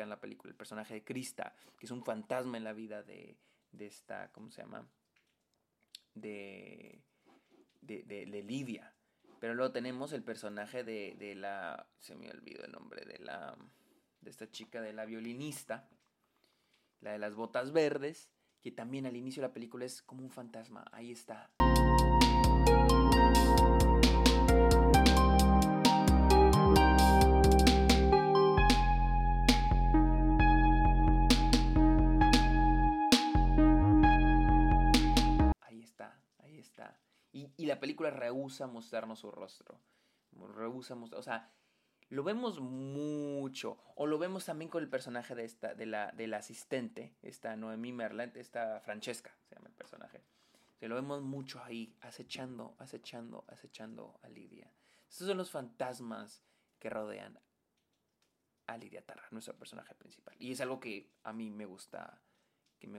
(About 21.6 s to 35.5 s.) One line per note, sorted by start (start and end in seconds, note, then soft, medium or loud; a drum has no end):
21.60 22.40 A#1 loud
21.60 23.06 C#3 medium
21.60 24.90 C#3 medium
21.60 23.07 A#3 medium
21.60 24.90 A#3 medium
21.60 23.08 C4 medium
21.60 28.54 C4 medium
21.60 23.10 F4 medium
21.60 23.11 C5 medium
21.60 23.11 A#5 loud
21.60 22.17 C6 medium
21.76 closed hi-hat medium
21.98 closed hi-hat medium
22.21 22.64 A#5 medium
22.21 finger snap medium
22.21 snare loud
22.21 closed hi-hat medium
22.44 23.09 A#1 loud
22.44 closed hi-hat medium
22.67 24.47 A#4 medium
22.67 22.88 G#5 medium
22.67 closed hi-hat medium
22.89 23.11 C6 medium
22.89 closed hi-hat medium
23.08 24.88 C#3 medium
23.08 24.89 A#3 medium
23.12 23.56 A#1 loud
23.12 24.90 C4 medium
23.12 24.92 F4 medium
23.12 23.55 A#5 loud
23.12 24.94 A#5 loud
23.12 closed hi-hat medium
23.17 24.93 C5 medium
23.35 open hi-hat medium
23.58 23.79 A#1 loud
23.58 closed hi-hat medium
23.80 24.46 A#1 loud
23.80 closed hi-hat medium
24.03 finger snap medium
24.03 snare loud
24.03 closed hi-hat medium
24.26 finger snap medium
24.26 cross-stick medium
24.26 snare loud
24.26 closed hi-hat medium
24.48 24.70 A#1 loud
24.48 24.94 A#4 medium
24.48 24.69 F5 medium
24.48 closed hi-hat medium
24.71 24.93 A#1 loud
24.71 24.92 A#4 medium
24.71 closed hi-hat medium
24.89 26.70 D#3 medium
24.89 26.71 G3 medium
24.94 25.59 C2 loud
24.94 28.54 G3 medium
24.94 26.72 C4 medium
24.94 28.54 D#4 medium
24.94 26.73 G4 medium
24.94 26.75 G5 loud
24.94 closed hi-hat medium
24.99 26.75 C5 medium
25.06 finger snap medium
25.06 snare loud
25.17 25.81 C6 medium
25.17 closed hi-hat medium
25.39 closed hi-hat medium
25.62 closed hi-hat medium
25.85 26.28 A#5 medium
25.85 finger snap medium
25.85 snare loud
25.85 closed hi-hat medium
26.08 26.55 C2 loud
26.08 closed hi-hat medium
26.30 28.11 G4 medium
26.30 26.52 G#5 medium
26.30 closed hi-hat medium
26.53 26.67 D#3 loud
26.53 26.75 C6 medium
26.53 closed hi-hat medium
26.65 26.75 C2 loud
26.71 28.52 D#3 medium
26.71 28.53 G3 medium
26.76 27.19 C2 loud
26.76 28.54 C4 medium
26.76 28.55 G4 medium
26.76 28.58 G5 loud
26.76 27.19 A#5 loud
26.76 closed hi-hat medium
26.80 28.56 C5 medium
26.99 open hi-hat medium
27.21 27.43 C2 loud
27.21 closed hi-hat medium
27.44 28.09 C2 loud
27.44 closed hi-hat medium
27.52 closed hi-hat medium
27.59 closed hi-hat medium
27.67 finger snap medium
27.67 snare loud
27.67 closed hi-hat medium
27.89 finger snap medium
27.89 cross-stick medium
27.89 snare medium
27.89 closed hi-hat medium
28.12 28.58 G4 medium
28.12 28.34 G#5 medium
28.35 28.57 C6 medium
28.57 29.67 F1 loud
28.57 30.38 G#5 loud
28.70 finger snap medium
28.70 snare loud
29.49 finger snap medium
29.49 snare loud
29.71 30.37 F1 loud
29.94 31.75 D#4 medium
30.39 30.83 F1 loud
30.39 32.20 G#5 loud
30.85 31.07 F1 loud
31.08 31.73 F1 loud
31.30 finger snap medium
31.30 snare loud
31.53 finger snap medium
31.53 snare medium
31.76 31.98 F1 loud
31.76 33.57 D#4 medium
31.99 32.20 F1 loud
32.21 32.87 F1 loud
32.21 34.02 G#5 loud
32.33 finger snap medium
32.33 snare loud
33.12 finger snap medium
33.12 snare loud
33.35 33.82 F1 loud
33.58 35.38 D#4 loud
33.80 33.94 G#2 loud
33.92 34.03 F1 loud
34.03 34.47 F1 loud
34.03 35.52 G#5 loud
34.49 34.70 F1 loud
34.71 35.37 F1 loud
34.94 finger snap medium
34.94 snare loud
35.17 finger snap medium
35.17 snare medium
35.39 35.52 C2 loud
35.39 35.52 D#4 medium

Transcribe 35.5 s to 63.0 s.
ahí está, ahí está. Y, la película rehúsa mostrarnos su rostro. Rehúsa mostrar, o sea, lo vemos mucho. O lo vemos también con el personaje de esta, de la, de la asistente, esta Noemí Merlant, esta Francesca, se llama el personaje. Se lo vemos mucho ahí, acechando, acechando, acechando a Lidia. Estos son los fantasmas que rodean a Lidia Tarra, nuestro personaje principal. Y es algo que a mí me gusta me